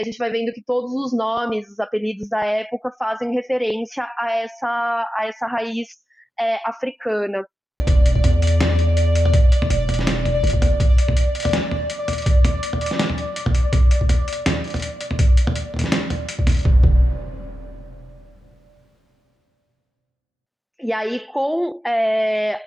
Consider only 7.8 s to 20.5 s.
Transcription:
Already playing: synth texture D5
7.87 808-style bass E1, kick, closed hi-hat, mid tom
8.06 closed hi-hat
8.16 kick
8.24 808-style bass E2, closed hi-hat, mid tom
8.42 closed hi-hat
8.47 closed hi-hat
8.61 snare, closed hi-hat, mid tom
8.79 closed hi-hat
8.97 closed hi-hat
9.15 closed hi-hat
9.25 mid tom
9.34 kick, closed hi-hat
9.52 closed hi-hat
9.62 mid tom
9.70 808-style bass E1, closed hi-hat
9.89 closed hi-hat, mid tom
9.94 closed hi-hat
9.99 snare
10.07 snare, closed hi-hat
10.25 closed hi-hat, mid tom
10.43 808-style bass G1, closed hi-hat
10.47 closed hi-hat
10.50 kick, closed hi-hat
10.62 closed hi-hat, mid tom
10.80 kick, closed hi-hat
10.98 closed hi-hat
11.08 kick, mid tom
11.17 closed hi-hat
11.35 closed hi-hat
11.40 closed hi-hat
11.43 closed hi-hat
11.45 closed hi-hat, mid tom
11.47 closed hi-hat
11.49 closed hi-hat
11.51 snare, closed hi-hat
11.53 closed hi-hat
11.56 closed hi-hat
11.71 mid tom
11.90 closed hi-hat
12.08 closed hi-hat, mid tom
12.13 closed hi-hat
12.18 closed hi-hat
12.22 closed hi-hat
12.26 kick, closed hi-hat
12.45 closed hi-hat, mid tom
12.63 closed hi-hat
12.73 mid tom
12.81 closed hi-hat
12.86 closed hi-hat
12.91 snare
12.99 snare, closed hi-hat
13.10 mid tom
13.18 closed hi-hat
13.36 closed hi-hat
13.46 kick, mid tom
13.55 closed hi-hat
13.73 kick, closed hi-hat, mid tom
13.91 closed hi-hat
14.01 kick
14.09 closed hi-hat, mid tom
14.28 closed hi-hat
14.33 closed hi-hat
14.46 snare, closed hi-hat, mid tom
14.64 closed hi-hat
14.68 closed hi-hat
14.70 closed hi-hat
14.74 closed hi-hat, mid tom
14.76 closed hi-hat
14.80 closed hi-hat
14.82 closed hi-hat
15.01 closed hi-hat
15.11 mid tom
15.19 kick, closed hi-hat
15.37 closed hi-hat
15.47 mid tom
15.56 closed hi-hat
15.74 mid tom
15.76 closed hi-hat, mid tom
15.79 mid tom
15.81 snare, mid tom
15.92 snare, closed hi-hat
16.10 closed hi-hat, mid tom
16.29 closed hi-hat
16.39 kick
16.47 closed hi-hat, mid tom
16.49 closed hi-hat
16.52 closed hi-hat
16.54 closed hi-hat
16.57 closed hi-hat
16.59 closed hi-hat
16.61 closed hi-hat
16.63 808-style bass E1, kick, closed hi-hat, impact
16.84 808-style bass E1, kick

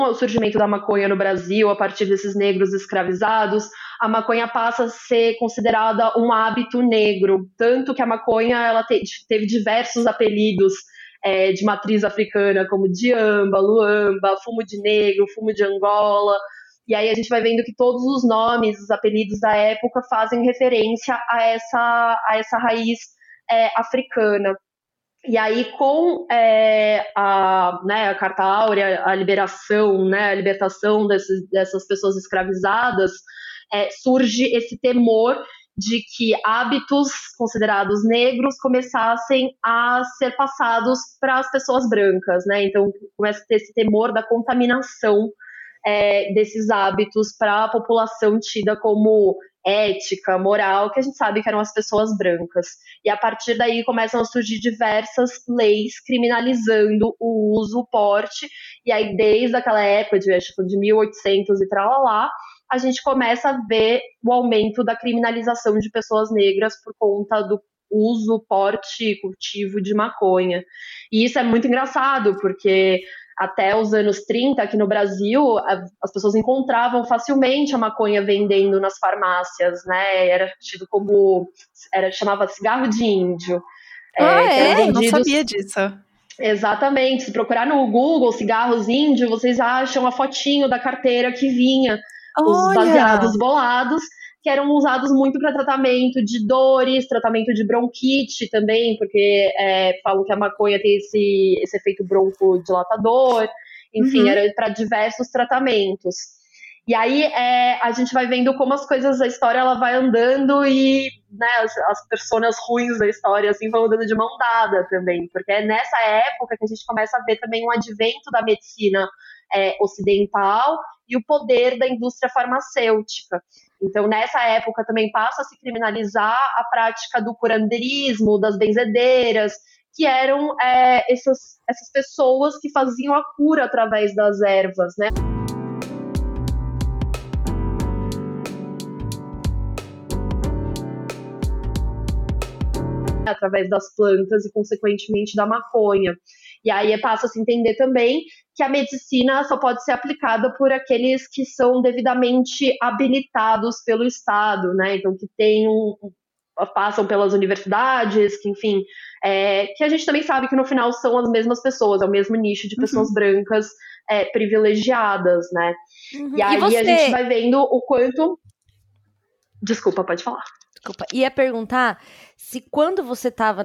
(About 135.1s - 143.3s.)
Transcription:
Already playing: upright piano F#4
135.15 upright bass A1, upright piano C3 E3 G3 A3 B3, kick, closed hi-hat
135.48 closed hi-hat
135.80 upright piano E3 G3 A3 C4 C#4, snare, closed hi-hat
135.90 upright piano D4
136.15 kick, closed hi-hat
136.36 upright bass B1
136.48 kick, closed hi-hat
136.81 kick, closed hi-hat
137.01 kick
137.14 snare, closed hi-hat
137.33 kick
137.45 upright bass F#1, upright piano C3 E3 G3 A3 B3, closed hi-hat
137.79 upright bass G1, upright piano D3 F#3 G3 A3 B3, kick, closed hi-hat
138.12 closed hi-hat
138.44 upright piano D3 F#3 G3 A3 D4, snare, closed hi-hat
138.80 closed hi-hat
139.00 upright bass A1
139.12 closed hi-hat
139.33 muted upright bass stroke
139.44 upright bass G1, kick, closed hi-hat
139.78 snare, closed hi-hat
140.09 upright bass F#1, upright piano D3 F#3 G3 A3 B3, closed hi-hat
140.31 kick
140.42 upright bass F#1, upright piano C3 E3 F#3 A3 D4, kick, closed hi-hat
140.76 closed hi-hat
141.10 snare, closed hi-hat
141.43 kick, closed hi-hat
141.63 upright bass A1
141.76 kick, closed hi-hat
142.08 kick, closed hi-hat
142.29 kick
142.42 snare, closed hi-hat
142.61 kick
142.73 upright bass F1, upright piano C3 E3 F#3 A3 D4, closed hi-hat
143.05 upright bass F#1, upright piano C3 E3 F#3 A3 D4, kick, closed hi-hat

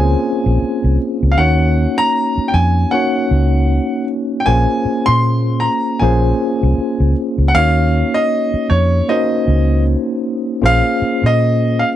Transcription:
Already playing: fingered electric bass C#2, tine electric piano A#3 C4 C#4 F4 G#4 C5 C#5, grand piano G#5
0.46 fingered electric bass A#1
0.62 muted fingered electric bass stroke
0.84 fingered electric bass C2
1.23 fingered electric bass C#2
1.32 grand piano F5
1.37 fingered electric bass D#2, tine electric piano A#3 C#4 D#4 F#4 C#5, grand piano F#5
1.98 grand piano A#5
2.38 muted fingered electric bass stroke
2.48 grand piano G5
2.54 fingered electric bass F2, grand piano G#5
2.91 tine electric piano A#3 C#4 D#4 F#4 C#5, grand piano F#5
3.31 fingered electric bass C#2
4.40 grand piano G5
4.46 fingered electric bass A#1, tine electric piano A#3 C#4 F4 G#4 C5, grand piano G#5
4.85 muted fingered electric bass stroke
5.06 fingered electric bass A#2, grand piano C6
5.60 grand piano A#5
5.99 fingered electric bass A#1, tine electric piano A#3 C#4 F4 G#4, grand piano G#5
6.03 tine electric piano C5
6.63 fingered electric bass C2
6.78 muted fingered electric bass stroke
7.00 fingered electric bass C#2
7.38 fingered electric bass C#2
7.48 grand piano F#5
7.55 fingered electric bass D#2, tine electric piano A#3 C#4 D#4 F#4 C#5, grand piano F5
8.14 grand piano D#5
8.54 muted fingered electric bass stroke
8.70 fingered electric bass F2, grand piano C#5
9.08 tine electric piano A#3 C#4 D#4 F#4 C5, grand piano D#5
9.48 fingered electric bass C#2
10.61 fingered electric bass A#1, tine electric piano A#3 C#4 F4 G#4 C5
10.66 grand piano F5
11.02 muted fingered electric bass stroke
11.23 fingered electric bass A#2, grand piano D#5
11.79 grand piano F5

